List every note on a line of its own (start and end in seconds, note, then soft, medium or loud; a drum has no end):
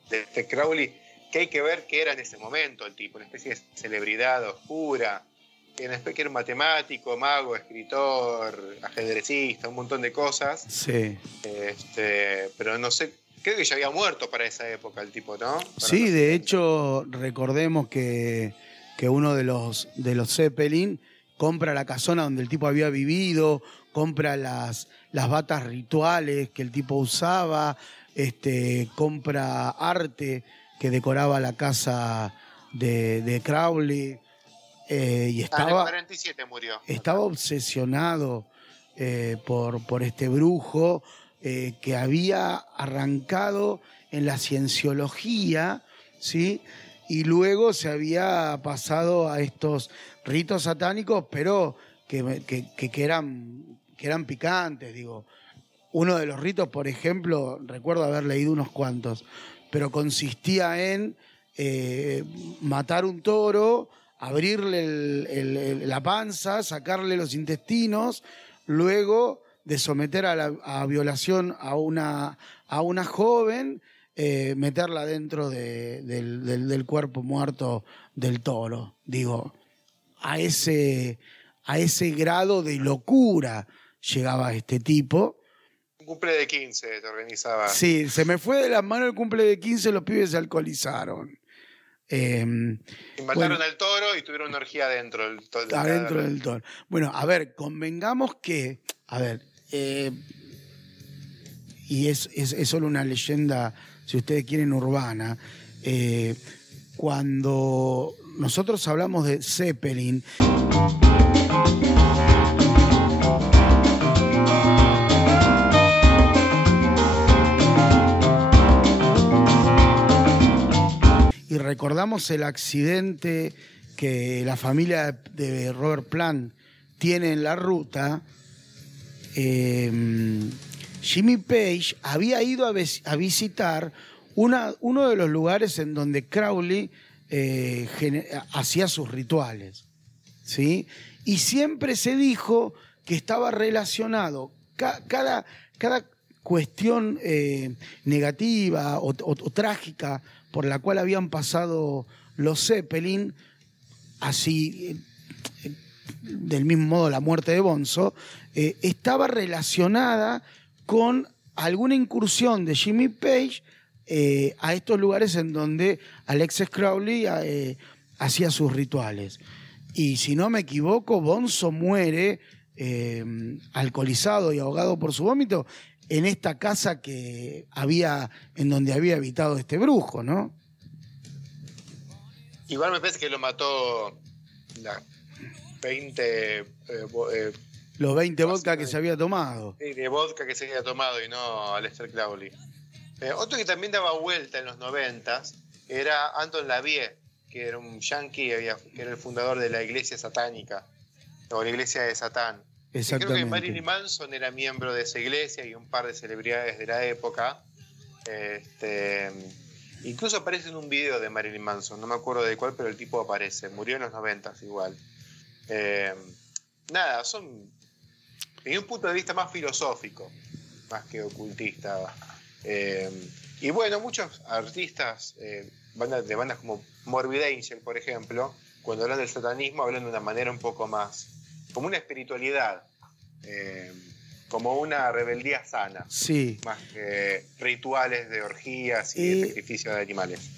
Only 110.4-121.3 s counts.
110.40 110.67 C2 medium
110.40 110.67 C3 medium
110.40 110.56 D#3 medium
110.40 110.77 F3 medium
110.40 110.77 A#3 medium
110.40 110.56 A#3 medium
110.40 110.56 C4 medium
110.40 110.77 D#4 medium
110.40 110.77 G4 loud
110.40 110.56 G4 medium
110.40 closed hi-hat medium
110.40 high conga medium
110.40 shekere medium
110.57 muted clean electric guitar stroke soft
110.57 closed hi-hat soft
110.57 shekere soft
110.71 110.86 G2 medium
110.71 110.99 D#3 medium
110.71 muted clean electric guitar stroke soft
110.71 closed hi-hat medium
110.71 low conga medium
110.71 claves medium
110.71 shekere medium
110.88 110.95 C2 soft
110.88 closed hi-hat soft
110.88 shekere soft
111.02 111.45 F2 medium
111.02 111.30 C3 loud
111.02 111.19 D#3 medium
111.02 111.40 F3 loud
111.02 111.19 G#3 medium
111.02 111.40 A#3 loud
111.02 111.19 C4 medium
111.02 111.40 D#4 loud
111.02 111.40 G4 loud
111.02 111.19 G#4 medium
111.02 kick loud
111.02 closed hi-hat medium
111.02 high conga soft
111.02 low conga medium
111.02 shekere medium
111.19 muted clean electric guitar stroke soft
111.19 kick medium
111.19 closed hi-hat soft
111.19 high conga medium
111.19 shekere soft
111.34 muted clean electric guitar stroke soft
111.34 snare medium
111.34 closed hi-hat soft
111.34 claves medium
111.34 shekere medium
111.50 111.63 D#3 medium
111.50 111.64 F3 medium
111.50 111.65 G#3 soft
111.50 111.65 C4 medium
111.50 111.65 G#4 medium
111.50 closed hi-hat soft
111.50 shekere soft
111.64 112.02 F3 medium
111.64 111.93 F3 medium
111.64 112.02 A#3 medium
111.64 112.02 D#4 medium
111.64 112.02 G4 loud
111.64 muted clean electric guitar stroke soft
111.64 closed hi-hat medium
111.64 high conga soft
111.64 shekere medium
111.82 112.10 D#2 medium
111.82 snare medium
111.82 high conga medium
111.82 claves medium
111.82 shekere soft
111.96 112.13 D#3 medium
111.96 112.24 D#3 medium
111.96 112.13 G#3 medium
111.96 112.13 C4 medium
111.96 112.13 G#4 medium
111.96 kick medium
111.96 open hi-hat medium
111.96 high conga medium
111.96 shekere medium
112.14 112.54 D#2 loud
112.14 muted clean electric guitar stroke soft
112.14 snare soft
112.14 shekere soft
112.27 112.56 C3 medium
112.27 112.45 D#3 loud
112.27 112.65 F3 medium
112.27 112.45 G#3 medium
112.27 112.65 A#3 medium
112.27 112.44 C4 loud
112.27 112.65 D#4 medium
112.27 112.65 G4 medium
112.27 112.44 G#4 loud
112.27 kick medium
112.27 closed hi-hat medium
112.27 claves medium
112.27 shekere medium
112.44 muted clean electric guitar stroke soft
112.44 closed hi-hat soft
112.44 shekere soft
112.59 112.87 A#2 medium
112.59 112.73 D#3 medium
112.59 muted clean electric guitar stroke soft
112.59 snare medium
112.59 closed hi-hat soft
112.59 high conga medium
112.59 shekere medium
112.75 112.88 D#3 medium
112.75 112.90 G#3 soft
112.75 112.91 C4 medium
112.75 112.91 G#4 medium
112.75 kick medium
112.75 snare medium
112.75 claves medium
112.75 shekere soft
112.90 113.05 F2 medium
112.90 113.18 C3 medium
112.90 113.07 D#3 medium
112.90 113.28 F3 medium
112.90 113.07 G#3 medium
112.90 113.28 A#3 medium
112.90 113.06 C4 medium
112.90 113.28 D#4 medium
112.90 113.28 G4 loud
112.90 113.06 G#4 medium
112.90 closed hi-hat medium
112.90 high conga medium
112.90 shekere medium
113.07 113.20 D#2 medium
113.07 muted clean electric guitar stroke soft
113.07 snare soft
113.07 shekere soft
113.20 113.37 D2 medium
113.20 113.49 D#3 medium
113.20 muted clean electric guitar stroke soft
113.20 closed hi-hat medium
113.20 low conga medium
113.20 claves medium
113.20 shekere medium
113.38 113.52 C2 medium
113.38 snare soft
113.38 shekere soft
113.53 113.95 C2 medium
113.53 113.81 C3 medium
113.53 113.69 D#3 medium
113.53 113.91 F3 loud
113.53 113.69 A#3 medium
113.53 113.91 A#3 medium
113.53 113.70 C4 medium
113.53 113.91 D#4 medium
113.53 113.69 G4 medium
113.53 113.91 G4 loud
113.53 kick medium
113.53 closed hi-hat medium
113.53 high conga soft
113.53 low conga medium
113.53 shekere medium
113.69 muted clean electric guitar stroke soft
113.69 kick medium
113.69 high conga medium
113.69 shekere soft
113.83 muted clean electric guitar stroke soft
113.83 snare medium
113.83 closed hi-hat soft
113.83 claves medium
113.83 shekere medium
114.00 114.14 C3 medium
114.00 114.14 D#3 medium
114.00 114.15 A#3 soft
114.00 114.15 C4 medium
114.00 114.15 G4 soft
114.00 snare soft
114.00 shekere soft
114.15 114.43 F3 medium
114.15 114.54 F3 medium
114.15 114.54 A#3 medium
114.15 114.46 C4 medium
114.15 114.54 D#4 medium
114.15 114.54 G4 medium
114.15 114.46 C5 medium
114.15 muted clean electric guitar stroke soft
114.15 closed hi-hat medium
114.15 high conga soft
114.15 shekere medium
114.31 114.60 A#2 medium
114.31 high conga medium
114.31 claves medium
114.31 shekere soft
114.46 114.63 D#3 medium
114.46 114.63 A#3 medium
114.46 114.63 C4 medium
114.46 115.23 D#4 loud
114.46 114.63 G4 medium
114.46 115.23 D#5 medium
114.46 open hi-hat medium
114.46 shekere medium
114.63 115.04 A#2 medium
114.63 muted clean electric guitar stroke soft
114.63 closed hi-hat soft
114.63 high conga medium
114.63 shekere soft
114.78 115.06 C3 medium
114.78 114.95 D#3 medium
114.78 115.16 F3 medium
114.78 115.16 A#3 medium
114.78 114.94 A#3 medium
114.78 114.94 C4 medium
114.78 115.16 D#4 medium
114.78 115.16 G4 medium
114.78 114.94 G4 loud
114.78 kick medium
114.78 closed hi-hat medium
114.78 claves medium
114.78 shekere medium
114.95 muted clean electric guitar stroke soft
114.95 shekere soft
115.09 115.37 F2 medium
115.09 115.24 D#3 medium
115.09 muted clean electric guitar stroke soft
115.09 snare medium
115.09 closed hi-hat soft
115.09 high conga medium
115.09 shekere medium
115.25 115.39 D#3 medium
115.25 115.40 A#3 soft
115.25 115.40 C4 soft
115.25 115.69 F4 medium
115.25 115.41 G4 medium
115.25 115.69 F5 loud
115.25 snare medium
115.25 claves medium
115.25 shekere soft
115.40 115.68 C2 medium
115.40 115.68 C3 medium
115.40 115.57 D#3 soft
115.40 115.78 F3 medium
115.40 115.57 A#3 medium
115.40 115.78 A#3 medium
115.40 115.56 C4 medium
115.40 115.79 D#4 medium
115.40 115.79 G4 medium
115.40 closed hi-hat medium
115.40 high conga medium
115.40 shekere medium
115.57 muted clean electric guitar stroke soft
115.57 closed hi-hat soft
115.57 shekere soft
115.71 115.86 G2 medium
115.71 116.00 D#3 medium
115.71 116.31 D#4 medium
115.71 116.31 D#5 loud
115.71 muted clean electric guitar stroke soft
115.71 closed hi-hat medium
115.71 low conga medium
115.71 claves medium
115.71 shekere medium
115.88 115.96 C2 soft
115.88 closed hi-hat soft
115.88 shekere soft
116.02 116.46 F2 medium
116.02 116.31 C3 medium
116.02 116.19 D#3 medium
116.02 116.41 F3 medium
116.02 116.18 G#3 medium
116.02 116.41 A#3 medium
116.02 116.18 C4 medium
116.02 116.41 D#4 medium
116.02 116.41 G4 loud
116.02 116.18 G#4 medium
116.02 kick medium
116.02 snare soft
116.02 closed hi-hat medium
116.02 high conga soft
116.02 low conga medium
116.02 shekere medium
116.19 muted clean electric guitar stroke soft
116.19 kick medium
116.19 closed hi-hat soft
116.19 high conga loud
116.19 shekere soft
116.33 116.99 C4 medium
116.33 116.99 C5 loud
116.33 muted clean electric guitar stroke soft
116.33 snare medium
116.33 closed hi-hat medium
116.33 claves medium
116.33 shekere medium
116.50 116.64 D#3 medium
116.50 116.65 C4 soft
116.50 116.65 G#4 medium
116.50 muted clean electric guitar stroke soft
116.50 snare soft
116.50 closed hi-hat soft
116.50 shekere soft
116.65 117.03 F3 medium
116.65 116.93 F3 medium
116.65 117.03 A#3 medium
116.65 117.04 D#4 medium
116.65 117.03 G4 medium
116.65 muted clean electric guitar stroke soft
116.65 closed hi-hat medium
116.65 high conga soft
116.65 shekere medium
116.81 117.10 D#2 medium
116.81 high conga medium
116.81 claves medium
116.81 shekere soft
116.96 117.13 D#3 medium
116.96 117.13 G#3 medium
116.96 117.27 A#3 medium
116.96 117.13 C4 medium
116.96 117.12 G#4 medium
116.96 117.28 A#4 medium
116.96 open hi-hat medium
116.96 high conga medium
116.96 shekere medium
117.13 117.54 D#2 medium
117.13 muted clean electric guitar stroke soft
117.13 low conga medium
117.13 shekere soft
117.27 117.56 C3 medium
117.27 117.45 D#3 medium
117.27 117.66 F3 medium
117.27 117.44 G#3 medium
117.27 117.66 A#3 medium
117.27 117.72 C4 medium
117.27 117.66 D#4 medium
117.27 117.66 G4 medium
117.27 117.44 G#4 medium
117.27 117.73 C5 medium
117.27 muted clean electric guitar stroke medium
117.27 kick medium
117.27 closed hi-hat medium
117.27 high conga soft
117.27 claves medium
117.27 shekere medium
117.44 muted clean electric guitar stroke soft
117.44 closed hi-hat soft
117.44 shekere soft
117.58 117.87 A#2 medium
117.58 117.74 D#3 medium
117.58 muted clean electric guitar stroke soft
117.58 snare medium
117.58 closed hi-hat medium
117.58 high conga medium
117.58 shekere medium
117.75 117.89 D#3 medium
117.75 117.89 G#3 soft
117.75 118.19 F4 medium
117.75 117.89 G#4 medium
117.75 118.19 F5 medium
117.75 snare medium
117.75 claves medium
117.75 shekere soft
117.90 118.18 F2 medium
117.90 118.18 C3 medium
117.90 118.07 D#3 medium
117.90 118.28 F3 medium
117.90 118.06 G#3 soft
117.90 118.28 A#3 medium
117.90 118.06 C4 medium
117.90 118.28 D#4 medium
117.90 118.28 G4 medium
117.90 118.05 G#4 medium
117.90 closed hi-hat medium
117.90 high conga medium
117.90 shekere medium
118.06 muted clean electric guitar stroke soft
118.06 shekere soft
118.21 118.36 C3 medium
118.21 118.50 D#3 medium
118.21 118.85 C4 loud
118.21 muted clean electric guitar stroke soft
118.21 closed hi-hat medium
118.21 low conga medium
118.21 claves medium
118.21 shekere medium
118.38 118.46 F2 soft
118.38 shekere soft
118.52 118.95 C2 loud
118.52 118.81 C3 medium
118.52 118.69 D#3 medium
118.52 118.91 F3 loud
118.52 118.91 A#3 loud
118.52 118.68 A#3 medium
118.52 118.68 C4 medium
118.52 118.91 D#4 medium
118.52 118.91 G4 loud
118.52 118.67 G4 medium
118.52 kick medium
118.52 snare soft
118.52 closed hi-hat medium
118.52 high conga soft
118.52 low conga medium
118.52 shekere medium
118.69 muted clean electric guitar stroke medium
118.69 kick medium
118.69 high conga loud
118.69 shekere soft
118.84 119.17 G3 medium
118.84 muted clean electric guitar stroke soft
118.84 snare medium
118.84 closed hi-hat medium
118.84 claves medium
118.84 shekere medium
119.00 119.14 C3 medium
119.00 119.14 D#3 medium
119.00 119.13 A#3 medium
119.00 119.14 C4 medium
119.00 119.14 G4 medium
119.00 snare soft
119.00 shekere soft
119.14 119.53 F3 medium
119.14 119.43 F3 medium
119.14 119.53 A#3 medium
119.14 119.65 A#3 medium
119.14 119.53 D#4 medium
119.14 119.53 G4 loud
119.14 muted clean electric guitar stroke soft
119.14 closed hi-hat medium
119.14 high conga soft
119.14 shekere medium
119.31 119.59 A#2 medium
119.31 high conga medium
119.31 claves medium
119.31 shekere soft
119.46 119.63 D#3 medium
119.46 119.75 D#3 medium
119.46 119.63 A#3 medium
119.46 119.62 C4 medium
119.46 119.62 G4 medium
119.46 open hi-hat medium
119.46 high conga medium
119.46 shekere medium
119.63 120.04 A#2 loud
119.63 120.88 C4 loud
119.63 muted clean electric guitar stroke medium
119.63 closed hi-hat soft
119.63 high conga medium
119.63 low conga medium
119.63 shekere soft
119.77 120.05 C3 medium
119.77 119.94 D#3 loud
119.77 120.16 F3 medium
119.77 119.93 A#3 medium
119.77 120.16 A#3 medium
119.77 119.93 C4 medium
119.77 120.16 D#4 medium
119.77 119.93 G4 loud
119.77 120.16 G4 medium
119.77 kick medium
119.77 closed hi-hat medium
119.77 high conga soft
119.77 claves medium
119.77 shekere medium
119.94 muted clean electric guitar stroke soft
119.94 shekere soft
120.09 120.37 F2 medium
120.09 120.24 D#3 medium
120.09 muted clean electric guitar stroke medium
120.09 snare medium
120.09 closed hi-hat soft
120.09 high conga medium
120.09 shekere medium
120.25 120.39 D#3 medium
120.25 120.38 A#3 soft
120.25 120.39 C4 medium
120.25 120.39 G4 medium
120.25 snare medium
120.25 claves medium
120.25 shekere soft
120.40 120.69 C2 medium
120.40 120.68 C3 medium
120.40 120.57 D#3 medium
120.40 120.78 F3 loud
120.40 120.56 A#3 medium
120.40 120.78 A#3 medium
120.40 120.56 C4 medium
120.40 120.78 D#4 medium
120.40 120.78 F4 loud
120.40 120.55 G4 medium
120.40 closed hi-hat medium
120.40 high conga medium
120.40 shekere medium
120.56 muted clean electric guitar stroke soft
120.56 closed hi-hat soft
120.56 shekere soft
120.71 120.87 G2 medium
120.71 120.99 D#3 medium
120.71 muted clean electric guitar stroke soft
120.71 closed hi-hat medium
120.71 low conga medium
120.71 claves medium
120.71 shekere medium
120.89 120.96 C2 soft
120.89 closed hi-hat soft
120.89 shekere soft
121.02 121.31 F2 medium
121.02 121.30 C3 medium
121.02 121.19 D#3 medium
121.02 121.31 F3 loud
121.02 121.19 G#3 medium
121.02 121.31 A#3 medium
121.02 121.18 C4 medium
121.02 121.31 D#4 loud
121.02 121.18 F4 medium
121.02 121.31 G4 loud
121.02 kick medium
121.02 snare soft
121.02 closed hi-hat medium
121.02 high conga soft
121.02 low conga medium
121.02 shekere medium
121.19 muted clean electric guitar stroke soft
121.19 kick medium
121.19 closed hi-hat soft
121.19 high conga loud
121.19 shekere soft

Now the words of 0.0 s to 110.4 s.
de este Crowley, que hay que ver qué era en ese momento el tipo, una especie de celebridad oscura, que era un matemático, mago, escritor, ajedrecista, un montón de cosas. Sí. Este, pero no sé, creo que ya había muerto para esa época el tipo, ¿no? Para Sí, de hecho, recordemos que, que uno de los, de los Zeppelin compra la casona donde el tipo había vivido, compra las, las batas rituales que el tipo usaba, este, compra arte que decoraba la casa de, de Crowley. eh, y Ah, en el estaba, 47 murió. estaba obsesionado eh, por, por este brujo eh, que había arrancado en la cienciología, ¿sí? Y luego se había pasado a estos ritos satánicos, pero que, que- que- que eran, que eran picantes, digo. Uno de los ritos, por ejemplo, recuerdo haber leído unos cuantos, pero consistía en eh, matar un toro, abrirle el- la panza, sacarle los intestinos, luego de someter a, la, violación a una, a una joven, eh, meterla dentro de- del, del- del cuerpo muerto del toro. Digo, a ese, a ese grado de locura llegaba este tipo. Cumple de 15 te organizaba. Sí, se me fue de las manos el cumple de 15, los pibes se alcoholizaron. Eh, Y mataron Bueno. al toro y tuvieron una orgía adentro del, to- del adentro del toro. Bueno, a ver, convengamos que, a ver, eh, y es, es, es solo una leyenda, si ustedes quieren, urbana. eh, cuando nosotros hablamos de Zeppelin